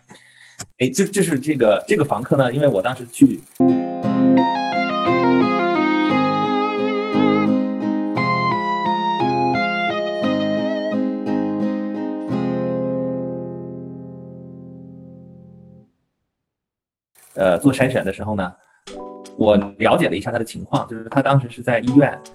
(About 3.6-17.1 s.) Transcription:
3.68 steel-string acoustic guitar F3 G#3 C4 F4
4.03 steel-string acoustic guitar F2 C3 F3 G#3 C4 F4
4.38 steel-string acoustic guitar F3 G#3 C4 F4, lead electric guitar A#5
4.55 lead electric guitar G#5
4.72 steel-string acoustic guitar F3 G#3 C4 F4, lead electric guitar F5
4.90 lead electric guitar D#5
5.06 steel-string acoustic guitar F2 C3 F3 G#3 C4 F4, lead electric guitar C5
5.23 lead electric guitar A#4
5.40 steel-string acoustic guitar F3 G#3 C4 F4, lead electric guitar G#4
5.59 lead electric guitar F4
5.74 steel-string acoustic guitar F3 G#3 C4 F4, lead electric guitar D#4
6.09 steel-string acoustic guitar G#2 D#3 G#3 C4 D#4 G#4, lead electric guitar G#4
6.43 steel-string acoustic guitar G#3 C4 D#4 G#4
6.77 steel-string acoustic guitar G#3 C4 D#4 G#4
7.12 steel-string acoustic guitar G#2 D#3 G#3 C4 D#4 G#4
7.45 steel-string acoustic guitar G#3 C4 D#4 G#4
7.80 steel-string acoustic guitar G#3 C4 D#4 G#4
8.15 steel-string acoustic guitar F2 C3 F3 G#3 F4 G#4, lead electric guitar C6
8.49 steel-string acoustic guitar G#3 F4 G#4, lead electric guitar B5
8.53 steel-string acoustic guitar F3
8.84 steel-string acoustic guitar F3 G#3 F4 G#4, lead electric guitar A#5
9.19 steel-string acoustic guitar F2 C3 F3 G#3 F4 G#4, lead electric guitar G#5
9.53 steel-string acoustic guitar F3 G#3 F4 G#4, lead electric guitar F5
9.87 steel-string acoustic guitar F3 G#3 F4 G#4, lead electric guitar D#5
10.21 steel-string acoustic guitar G#2 D#3 G#3 C4 D#4 G#4, lead electric guitar D#5
10.57 steel-string acoustic guitar G#3 C4 D#4 G#4
10.91 steel-string acoustic guitar G#3 C4 D#4 G#4
11.26 steel-string acoustic guitar G#2 D#3 G#3 C4 D#4 G#4
11.60 steel-string acoustic guitar G#3 C4 D#4 G#4
11.94 steel-string acoustic guitar G#3 C4 D#4 G#4
12.28 steel-string acoustic guitar F2 C3 F3
12.32 steel-string acoustic guitar G#3 C4 G#4

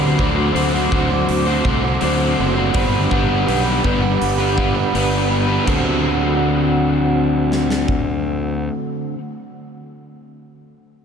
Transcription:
Already playing: fingered electric bass D2, overdriven electric guitar D3 F#3 A3 C4 D4 F#4 C5, ambient pad C5 F#5 D6
0.18 fingered electric bass D2, overdriven electric guitar A3 C4 D4 F#4 C5, kick
0.35 overdriven electric guitar A3 D4 F#4 C5
0.53 fingered electric bass D2, overdriven electric guitar D3 F#3 A3 C4 D4 F#4 C5, open hi-hat
0.74 overdriven electric guitar C4 F#4 C5
0.91 fingered electric bass D2, overdriven electric guitar A3 C4 D4 F#4 C5, kick
1.09 overdriven electric guitar C4 F#4 C5, muted overdriven electric guitar stroke
1.29 fingered electric bass D2, open hi-hat
1.46 overdriven electric guitar A3 C4 D4 F#4 C5
1.64 fingered electric bass C2, overdriven electric guitar A3 C4 D4 F#4 C5, kick
1.83 overdriven electric guitar C4 F#4 C5, muted overdriven electric guitar stroke
2.01 fingered electric bass D2, overdriven electric guitar D3 F#3 A3 C4 D4 F#4 C5, open hi-hat
2.38 fingered electric bass F#1, overdriven electric guitar A3 C4 F#4 C5
2.57 overdriven electric guitar A3 C4 D4 F#4 C5
2.74 fingered electric bass G1, overdriven electric guitar G3 B3 D4 G4 B4, ambient pad G4 B5, kick, open hi-hat
3.11 fingered electric bass G1, overdriven electric guitar G3 B3 D4 G4 B4, kick
3.29 overdriven electric guitar D4 G4 B4
3.47 fingered electric bass B1, overdriven electric guitar G3 B3 D4 G4 B4, open hi-hat
3.65 overdriven electric guitar B3 D4 B4
3.84 fingered electric bass G1, overdriven electric guitar G3 B3 D4 G4 B4, kick
4.02 overdriven electric guitar B3 D4 B4, muted overdriven electric guitar stroke
4.21 fingered electric bass G1, open hi-hat
4.39 overdriven electric guitar B3 D4 G4 B4
4.56 overdriven electric guitar G3 B3 D4 G4 B4, kick
4.75 overdriven electric guitar B3 D4 B4, muted overdriven electric guitar stroke
4.94 fingered electric bass G1, overdriven electric guitar G3 B3 D4 G4 B4, open hi-hat
5.29 overdriven electric guitar G3 B3 D4 B4
5.49 overdriven electric guitar B3 D4 G4 B4
5.65 fingered electric bass D2, overdriven electric guitar D3 A3 C4 A4, ambient pad D3 C4 F#5, kick, crash
5.70 overdriven electric guitar F#4
7.52 snare
7.70 snare
7.88 kick

